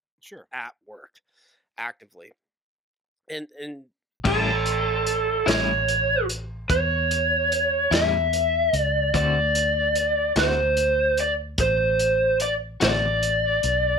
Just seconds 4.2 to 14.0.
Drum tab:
CC |x-----------|------------|
HH |-xxxxxxxxxxx|xxxxxxxxxxxx|
SD |---o-----o--|---o-----o--|
BD |o-----o-----|o-----o-----|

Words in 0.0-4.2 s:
Sure. at work actively. And and